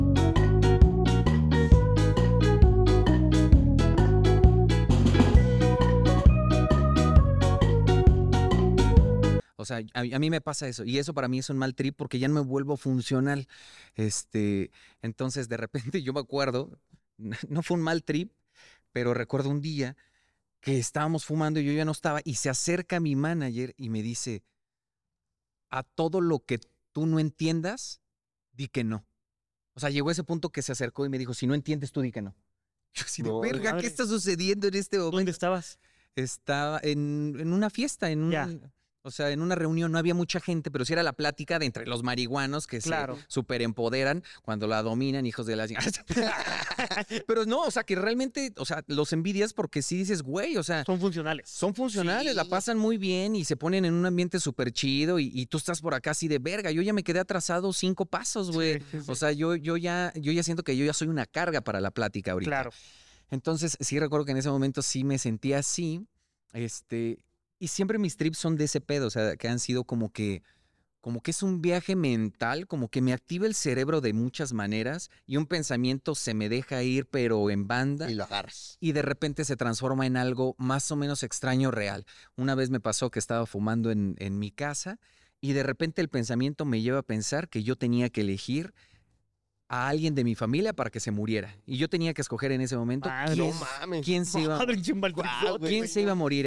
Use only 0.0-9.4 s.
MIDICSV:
0, 0, Header, 1, 5, 480
1, 0, Start_track
1, 0, Tempo, 453172
1, 1820, Time_signature, 4, 2, 24, 8
1, 9956, End_track
2, 0, Start_track
2, 0, Title_t, "Tonewheel organ"
2, 0, Program_c, 0, 16
2, 0, Note_on_c, 0, 61, 75
2, 198, Note_on_c, 0, 64, 76
2, 201, Note_off_c, 0, 61, 0
2, 396, Note_off_c, 0, 64, 0
2, 398, Note_on_c, 0, 66, 80
2, 1104, Note_off_c, 0, 66, 0
2, 1640, Note_on_c, 0, 70, 102
2, 1832, Note_on_c, 0, 71, 107
2, 1837, Note_off_c, 0, 70, 0
2, 2541, Note_off_c, 0, 71, 0
2, 2599, Note_on_c, 0, 68, 96
2, 2791, Note_on_c, 0, 66, 96
2, 2797, Note_off_c, 0, 68, 0
2, 3265, Note_on_c, 0, 63, 85
2, 3279, Note_off_c, 0, 66, 0
2, 3750, Note_on_c, 0, 61, 80
2, 3757, Note_off_c, 0, 63, 0
2, 4030, Note_off_c, 0, 61, 0
2, 4030, Note_on_c, 0, 64, 75
2, 4213, Note_off_c, 0, 64, 0
2, 4235, Note_on_c, 0, 66, 75
2, 4942, Note_off_c, 0, 66, 0
2, 5488, Note_on_c, 0, 68, 86
2, 5662, Note_off_c, 0, 68, 0
2, 5685, Note_on_c, 0, 71, 101
2, 6446, Note_on_c, 0, 73, 95
2, 6451, Note_off_c, 0, 71, 0
2, 6621, Note_off_c, 0, 73, 0
2, 6664, Note_on_c, 0, 75, 108
2, 6924, Note_off_c, 0, 75, 0
2, 6936, Note_on_c, 0, 75, 120
2, 7603, Note_on_c, 0, 73, 94
2, 7619, Note_off_c, 0, 75, 0
2, 8084, Note_on_c, 0, 70, 83
2, 8085, Note_off_c, 0, 73, 0
2, 8330, Note_off_c, 0, 70, 0
2, 8351, Note_on_c, 0, 66, 85
2, 9314, Note_on_c, 0, 70, 91
2, 9332, Note_off_c, 0, 66, 0
2, 9509, Note_on_c, 0, 71, 93
2, 9513, Note_off_c, 0, 70, 0
2, 9956, Note_off_c, 0, 71, 0
2, 9956, End_track
3, 0, Start_track
3, 0, Title_t, "Clean electric guitar"
3, 0, Program_c, 1, 27
3, 168, Note_on_c, 1, 61, 73
3, 174, Note_on_c, 1, 66, 76
3, 185, Note_on_c, 1, 70, 91
3, 300, Note_off_c, 1, 61, 0
3, 304, Note_off_c, 1, 66, 0
3, 309, Note_off_c, 1, 70, 0
3, 665, Note_on_c, 1, 61, 66
3, 670, Note_on_c, 1, 66, 80
3, 681, Note_on_c, 1, 70, 84
3, 789, Note_off_c, 1, 61, 0
3, 792, Note_off_c, 1, 66, 0
3, 797, Note_off_c, 1, 70, 0
3, 1123, Note_on_c, 1, 61, 92
3, 1133, Note_on_c, 1, 66, 87
3, 1141, Note_on_c, 1, 70, 100
3, 1258, Note_off_c, 1, 61, 0
3, 1263, Note_off_c, 1, 66, 0
3, 1267, Note_off_c, 1, 70, 0
3, 1606, Note_on_c, 1, 61, 82
3, 1615, Note_on_c, 1, 66, 84
3, 1623, Note_on_c, 1, 70, 97
3, 1740, Note_off_c, 1, 61, 0
3, 1745, Note_off_c, 1, 66, 0
3, 1748, Note_off_c, 1, 70, 0
3, 2084, Note_on_c, 1, 63, 81
3, 2094, Note_on_c, 1, 68, 85
3, 2102, Note_on_c, 1, 71, 81
3, 2219, Note_off_c, 1, 63, 0
3, 2224, Note_off_c, 1, 68, 0
3, 2228, Note_off_c, 1, 71, 0
3, 2553, Note_on_c, 1, 63, 68
3, 2569, Note_on_c, 1, 68, 86
3, 2574, Note_on_c, 1, 71, 69
3, 2693, Note_off_c, 1, 63, 0
3, 2701, Note_off_c, 1, 68, 0
3, 2704, Note_off_c, 1, 71, 0
3, 3037, Note_on_c, 1, 63, 93
3, 3048, Note_on_c, 1, 68, 89
3, 3060, Note_on_c, 1, 71, 112
3, 3175, Note_off_c, 1, 63, 0
3, 3181, Note_off_c, 1, 68, 0
3, 3187, Note_off_c, 1, 71, 0
3, 3517, Note_on_c, 1, 63, 80
3, 3529, Note_on_c, 1, 68, 85
3, 3538, Note_on_c, 1, 71, 91
3, 3656, Note_off_c, 1, 63, 0
3, 3661, Note_off_c, 1, 68, 0
3, 3666, Note_off_c, 1, 71, 0
3, 4013, Note_on_c, 1, 64, 69
3, 4024, Note_on_c, 1, 68, 72
3, 4031, Note_on_c, 1, 71, 81
3, 4144, Note_off_c, 1, 64, 0
3, 4149, Note_off_c, 1, 68, 0
3, 4152, Note_off_c, 1, 71, 0
3, 4499, Note_on_c, 1, 64, 71
3, 4513, Note_on_c, 1, 68, 83
3, 4516, Note_on_c, 1, 71, 74
3, 4626, Note_off_c, 1, 64, 0
3, 4633, Note_off_c, 1, 68, 0
3, 4635, Note_off_c, 1, 71, 0
3, 4974, Note_on_c, 1, 64, 83
3, 4987, Note_on_c, 1, 68, 86
3, 4993, Note_on_c, 1, 71, 97
3, 5104, Note_off_c, 1, 64, 0
3, 5110, Note_off_c, 1, 68, 0
3, 5113, Note_off_c, 1, 71, 0
3, 5448, Note_on_c, 1, 64, 87
3, 5459, Note_on_c, 1, 68, 86
3, 5467, Note_on_c, 1, 71, 102
3, 5581, Note_off_c, 1, 64, 0
3, 5586, Note_off_c, 1, 68, 0
3, 5590, Note_off_c, 1, 71, 0
3, 5940, Note_on_c, 1, 63, 74
3, 5950, Note_on_c, 1, 66, 77
3, 5957, Note_on_c, 1, 71, 82
3, 6067, Note_off_c, 1, 63, 0
3, 6072, Note_off_c, 1, 66, 0
3, 6075, Note_off_c, 1, 71, 0
3, 6413, Note_on_c, 1, 63, 74
3, 6422, Note_on_c, 1, 66, 81
3, 6431, Note_on_c, 1, 71, 84
3, 6543, Note_off_c, 1, 63, 0
3, 6547, Note_off_c, 1, 66, 0
3, 6552, Note_off_c, 1, 71, 0
3, 6892, Note_on_c, 1, 63, 93
3, 6903, Note_on_c, 1, 66, 96
3, 6914, Note_on_c, 1, 71, 99
3, 7023, Note_off_c, 1, 63, 0
3, 7028, Note_off_c, 1, 66, 0
3, 7034, Note_off_c, 1, 71, 0
3, 7373, Note_on_c, 1, 63, 100
3, 7382, Note_on_c, 1, 66, 100
3, 7393, Note_on_c, 1, 71, 109
3, 7503, Note_off_c, 1, 63, 0
3, 7507, Note_off_c, 1, 66, 0
3, 7513, Note_off_c, 1, 71, 0
3, 7851, Note_on_c, 1, 61, 72
3, 7856, Note_on_c, 1, 66, 80
3, 7864, Note_on_c, 1, 70, 84
3, 7982, Note_off_c, 1, 61, 0
3, 7984, Note_off_c, 1, 66, 0
3, 7988, Note_off_c, 1, 70, 0
3, 8340, Note_on_c, 1, 61, 72
3, 8351, Note_on_c, 1, 66, 73
3, 8354, Note_on_c, 1, 70, 79
3, 8467, Note_off_c, 1, 61, 0
3, 8472, Note_off_c, 1, 66, 0
3, 8473, Note_off_c, 1, 70, 0
3, 8822, Note_on_c, 1, 61, 87
3, 8828, Note_on_c, 1, 66, 91
3, 8836, Note_on_c, 1, 70, 101
3, 8947, Note_off_c, 1, 61, 0
3, 8950, Note_off_c, 1, 66, 0
3, 8954, Note_off_c, 1, 70, 0
3, 9300, Note_on_c, 1, 61, 85
3, 9310, Note_on_c, 1, 66, 87
3, 9317, Note_on_c, 1, 70, 91
3, 9426, Note_off_c, 1, 61, 0
3, 9431, Note_off_c, 1, 66, 0
3, 9434, Note_off_c, 1, 70, 0
3, 9778, Note_on_c, 1, 63, 78
3, 9783, Note_on_c, 1, 68, 70
3, 9794, Note_on_c, 1, 71, 80
3, 9905, Note_off_c, 1, 63, 0
3, 9907, Note_off_c, 1, 68, 0
3, 9913, Note_off_c, 1, 71, 0
3, 9956, End_track
4, 0, Start_track
4, 0, Title_t, "Fingered electric bass"
4, 0, Program_c, 2, 33
4, 0, Note_on_c, 2, 30, 97
4, 305, Note_off_c, 2, 30, 0
4, 380, Note_on_c, 2, 32, 98
4, 788, Note_off_c, 2, 32, 0
4, 859, Note_on_c, 2, 34, 91
4, 1267, Note_off_c, 2, 34, 0
4, 1334, Note_on_c, 2, 39, 95
4, 1744, Note_off_c, 2, 39, 0
4, 1815, Note_on_c, 2, 32, 104
4, 2225, Note_off_c, 2, 32, 0
4, 2301, Note_on_c, 2, 34, 84
4, 2708, Note_off_c, 2, 34, 0
4, 2775, Note_on_c, 2, 32, 82
4, 3185, Note_off_c, 2, 32, 0
4, 3255, Note_on_c, 2, 35, 92
4, 3665, Note_off_c, 2, 35, 0
4, 3733, Note_on_c, 2, 28, 110
4, 4144, Note_off_c, 2, 28, 0
4, 4218, Note_on_c, 2, 32, 93
4, 4626, Note_off_c, 2, 32, 0
4, 4701, Note_on_c, 2, 34, 73
4, 5109, Note_off_c, 2, 34, 0
4, 5178, Note_on_c, 2, 30, 95
4, 5586, Note_off_c, 2, 30, 0
4, 5658, Note_on_c, 2, 35, 98
4, 6066, Note_off_c, 2, 35, 0
4, 6137, Note_on_c, 2, 34, 97
4, 6546, Note_off_c, 2, 34, 0
4, 6626, Note_on_c, 2, 35, 78
4, 7031, Note_off_c, 2, 35, 0
4, 7104, Note_on_c, 2, 37, 93
4, 7337, Note_off_c, 2, 37, 0
4, 7376, Note_on_c, 2, 39, 89
4, 7548, Note_off_c, 2, 39, 0
4, 7585, Note_on_c, 2, 30, 93
4, 7990, Note_off_c, 2, 30, 0
4, 8062, Note_on_c, 2, 32, 95
4, 8468, Note_off_c, 2, 32, 0
4, 8544, Note_on_c, 2, 30, 90
4, 8950, Note_off_c, 2, 30, 0
4, 9024, Note_on_c, 2, 34, 88
4, 9257, Note_off_c, 2, 34, 0
4, 9301, Note_on_c, 2, 32, 86
4, 9471, Note_off_c, 2, 32, 0
4, 9500, Note_on_c, 2, 32, 97
4, 9907, Note_off_c, 2, 32, 0
4, 9956, End_track
5, 0, Start_track
5, 0, Title_t, "Drums"
5, 175, Note_on_c, 9, 42, 88
5, 281, Note_off_c, 9, 42, 0
5, 379, Note_on_c, 9, 37, 109
5, 485, Note_off_c, 9, 37, 0
5, 660, Note_on_c, 9, 42, 83
5, 766, Note_off_c, 9, 42, 0
5, 863, Note_on_c, 9, 36, 110
5, 969, Note_off_c, 9, 36, 0
5, 1137, Note_on_c, 9, 42, 91
5, 1243, Note_off_c, 9, 42, 0
5, 1339, Note_on_c, 9, 37, 113
5, 1445, Note_off_c, 9, 37, 0
5, 1629, Note_on_c, 9, 46, 56
5, 1735, Note_off_c, 9, 46, 0
5, 1819, Note_on_c, 9, 36, 108
5, 1821, Note_on_c, 9, 44, 56
5, 1925, Note_off_c, 9, 36, 0
5, 1927, Note_off_c, 9, 44, 0
5, 2092, Note_on_c, 9, 42, 92
5, 2198, Note_off_c, 9, 42, 0
5, 2296, Note_on_c, 9, 37, 105
5, 2402, Note_off_c, 9, 37, 0
5, 2572, Note_on_c, 9, 42, 77
5, 2678, Note_off_c, 9, 42, 0
5, 2776, Note_on_c, 9, 36, 101
5, 2882, Note_off_c, 9, 36, 0
5, 3047, Note_on_c, 9, 42, 91
5, 3153, Note_off_c, 9, 42, 0
5, 3247, Note_on_c, 9, 37, 111
5, 3352, Note_off_c, 9, 37, 0
5, 3535, Note_on_c, 9, 42, 100
5, 3641, Note_off_c, 9, 42, 0
5, 3733, Note_on_c, 9, 36, 107
5, 3838, Note_off_c, 9, 36, 0
5, 4008, Note_on_c, 9, 42, 97
5, 4114, Note_off_c, 9, 42, 0
5, 4213, Note_on_c, 9, 37, 111
5, 4319, Note_off_c, 9, 37, 0
5, 4497, Note_on_c, 9, 42, 81
5, 4603, Note_off_c, 9, 42, 0
5, 4701, Note_on_c, 9, 36, 107
5, 4807, Note_off_c, 9, 36, 0
5, 4978, Note_on_c, 9, 42, 100
5, 5084, Note_off_c, 9, 42, 0
5, 5186, Note_on_c, 9, 38, 54
5, 5292, Note_off_c, 9, 38, 0
5, 5349, Note_on_c, 9, 38, 65
5, 5455, Note_off_c, 9, 38, 0
5, 5505, Note_on_c, 9, 38, 107
5, 5611, Note_off_c, 9, 38, 0
5, 5661, Note_on_c, 9, 49, 76
5, 5662, Note_on_c, 9, 36, 109
5, 5767, Note_off_c, 9, 49, 0
5, 5768, Note_off_c, 9, 36, 0
5, 5945, Note_on_c, 9, 42, 87
5, 6051, Note_off_c, 9, 42, 0
5, 6156, Note_on_c, 9, 37, 106
5, 6262, Note_off_c, 9, 37, 0
5, 6429, Note_on_c, 9, 42, 80
5, 6535, Note_off_c, 9, 42, 0
5, 6536, Note_on_c, 9, 37, 64
5, 6629, Note_on_c, 9, 36, 107
5, 6642, Note_off_c, 9, 37, 0
5, 6735, Note_off_c, 9, 36, 0
5, 6907, Note_on_c, 9, 42, 86
5, 7013, Note_off_c, 9, 42, 0
5, 7101, Note_on_c, 9, 37, 115
5, 7206, Note_off_c, 9, 37, 0
5, 7383, Note_on_c, 9, 42, 104
5, 7489, Note_off_c, 9, 42, 0
5, 7585, Note_on_c, 9, 36, 111
5, 7691, Note_off_c, 9, 36, 0
5, 7859, Note_on_c, 9, 42, 91
5, 7965, Note_off_c, 9, 42, 0
5, 8065, Note_on_c, 9, 37, 100
5, 8171, Note_off_c, 9, 37, 0
5, 8341, Note_on_c, 9, 42, 76
5, 8447, Note_off_c, 9, 42, 0
5, 8547, Note_on_c, 9, 36, 109
5, 8653, Note_off_c, 9, 36, 0
5, 8820, Note_on_c, 9, 42, 88
5, 8926, Note_off_c, 9, 42, 0
5, 9015, Note_on_c, 9, 37, 126
5, 9121, Note_off_c, 9, 37, 0
5, 9299, Note_on_c, 9, 42, 105
5, 9405, Note_off_c, 9, 42, 0
5, 9499, Note_on_c, 9, 36, 111
5, 9605, Note_off_c, 9, 36, 0
5, 9780, Note_on_c, 9, 42, 79
5, 9886, Note_off_c, 9, 42, 0
5, 9956, End_track
0, 0, End_of_file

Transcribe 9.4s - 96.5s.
O sea, a, a mí me pasa eso. Y eso para mí es un mal trip porque ya no me vuelvo funcional. Este, entonces, de repente yo me acuerdo, no fue un mal trip, pero recuerdo un día que estábamos fumando y yo ya no estaba y se acerca mi manager y me dice, a todo lo que tú no entiendas, di que no. O sea, llegó ese punto que se acercó y me dijo, si no entiendes, tú di que no. Yo así de, verga. ¿qué está sucediendo en este momento? ¿Dónde estabas? Estaba en, en una fiesta, en un, Ya. O sea, en una reunión, no había mucha gente, pero sí era la plática de entre los marihuanos que Claro. se super empoderan cuando la dominan, hijos de la... pero no, o sea, que realmente, o sea, los envidias porque sí dices, güey, o sea, Son funcionales. son funcionales, la pasan muy bien y se ponen en un ambiente súper chido y, y tú estás por acá así de verga. Yo ya me quedé atrasado cinco pasos, güey. Sí, sí, sí. O sea, yo, yo, ya, yo ya siento que yo ya soy una carga para la plática ahorita. Claro. Entonces, sí recuerdo que en ese momento sí me sentía así. Este, y siempre mis trips son de ese pedo, o sea, que han sido como que, como que es un viaje mental, como que me activa el cerebro de muchas maneras y un pensamiento se me deja ir, pero en banda Y lo agarras. y de repente se transforma en algo más o menos extraño real. Una vez me pasó que estaba fumando en, en mi casa y de repente el pensamiento me lleva a pensar que yo tenía que elegir a alguien de mi familia para que se muriera. Y yo tenía que escoger en ese momento Madre. quién, No mames. quién se iba, Madre, quién se iba a morir.